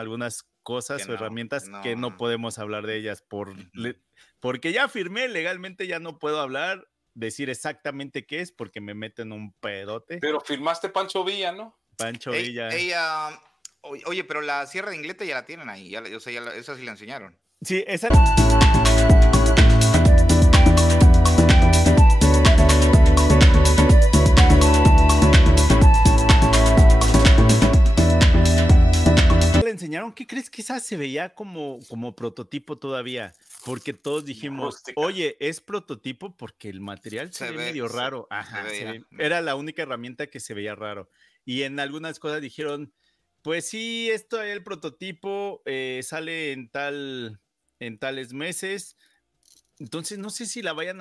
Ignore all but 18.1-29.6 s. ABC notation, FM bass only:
X:1
M:4/4
L:1/16
Q:1/4=125
K:Edor
V:1 name="FM bass" clef=bass
A,,,2 A,,,3 A,,,3 A,,,2 A,,,2 A,,3 E,,- | E,,2 E,,3 E,,3 E,,3 E,,2 E,,2 E,, | z2 D,,3 D,,3 D,,3 D,,2 D,,2 D,, | z2 D,,3 D,,3 D,,3 D,,2 D,,2 A,,,- |
A,,,2 A,,,3 A,,,3 A,,,3 A,,,2 A,,2 A,,, | z2 E,,3 E,,3 E,,3 E,,2 E,,2 E,, |]